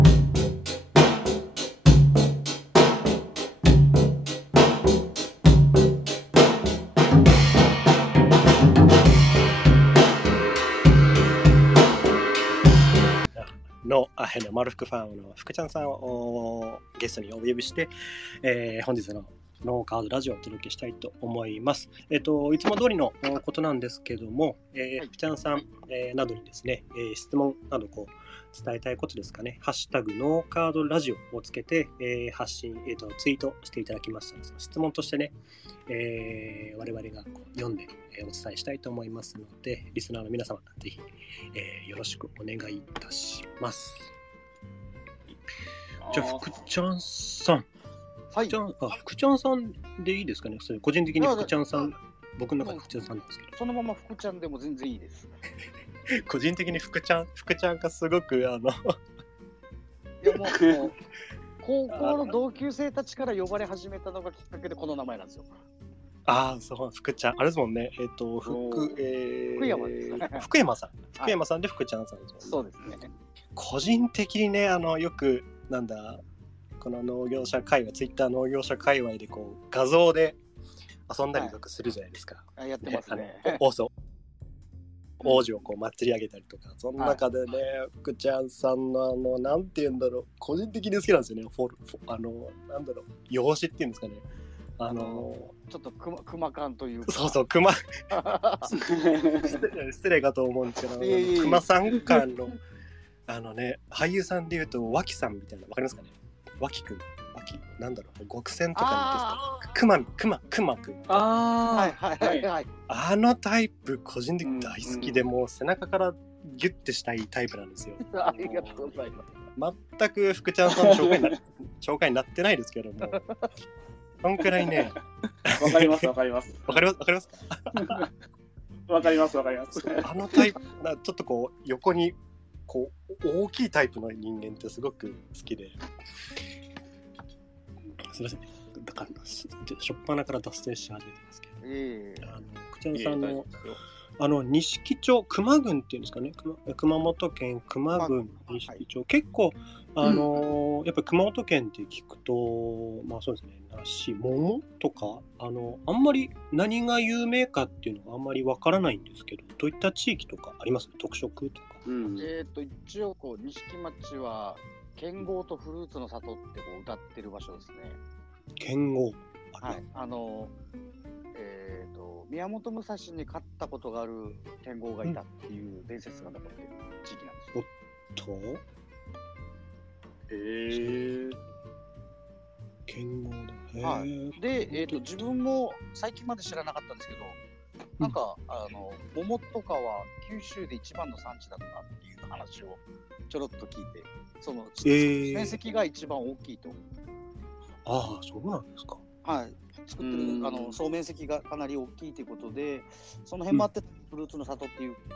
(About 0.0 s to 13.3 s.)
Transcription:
0.04 kick, closed hi-hat, high conga
0.34 closed hi-hat, low conga
0.66 closed hi-hat
0.95 snare, closed hi-hat, high conga
1.25 closed hi-hat, low conga
1.55 closed hi-hat, low conga
1.85 kick, closed hi-hat, high conga
2.15 closed hi-hat, low conga
2.46 closed hi-hat
2.75 snare, closed hi-hat, high conga
3.05 closed hi-hat, low conga
3.35 closed hi-hat, low conga
3.63 kick, closed hi-hat, high conga
3.94 closed hi-hat, low conga
4.26 closed hi-hat
4.54 snare, closed hi-hat, high conga
4.84 closed hi-hat, low conga
5.15 closed hi-hat, low conga
5.44 kick, closed hi-hat, high conga
5.74 closed hi-hat, low conga
6.04 closed hi-hat, low conga
6.34 snare, closed hi-hat, high conga, low conga
6.64 closed hi-hat, low conga
6.97 snare
7.11 floor tom
7.24 kick, snare, crash, high conga
7.54 snare, low conga
7.70 low conga
7.86 snare
8.15 mid tom, high conga
8.31 snare
8.44 snare, low conga
8.61 floor tom
8.76 floor tom
8.91 snare
9.04 kick, crash, high conga
9.35 ride, low conga
9.65 kick, ride, low conga
9.95 snare, ride, high conga
10.11 low conga
10.25 ride, low conga
10.56 ride, low conga
10.71 low conga
10.85 kick, ride, high conga
11.15 ride, low conga
11.45 kick, ride
11.75 snare, ride, high conga
11.90 low conga
12.04 ride, low conga
12.35 ride, low conga
12.50 low conga
12.64 kick, crash, high conga
12.93 ride, low conga

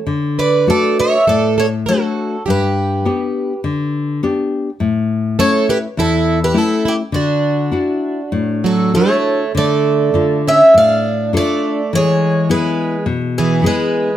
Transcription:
0.07 D3
0.39 B4 D5
0.67 A3 D4 F#4 A4 D5
1.00 C#5 E5
1.27 A2 A4 D5
1.58 A4 C#5
1.86 A3 D4 F#4 A4
2.46 G2 G4
2.50 B4
3.05 B3 D4 G4
3.64 D3
4.23 B3 D4 G4
4.80 A2
5.39 A3 C#4 E4 A4 C#5
5.69 G4 B4
5.97 E2 E4 A4
6.44 G4 B4
6.54 A3 C#4 E4
6.58 A4
6.85 E4 G4
7.12 D3 D4 F#4
7.71 D4 E4 F#4
8.32 A2
8.64 F#3 A4
8.94 A3 D4 E4 F#4 C#5
9.55 D3 A3 D5
10.14 D3 F4 A4
10.48 C#4 E5
10.74 A2 D4 F5
11.33 D4 F4 A4 D5
11.38 A3
11.93 E3 C#5
11.97 G#3
12.49 B3 E4 G#4 B4
12.54 G#3
13.06 B2
13.38 E3 G#4
13.62 B3 E4 G#4
13.66 G#3 B4

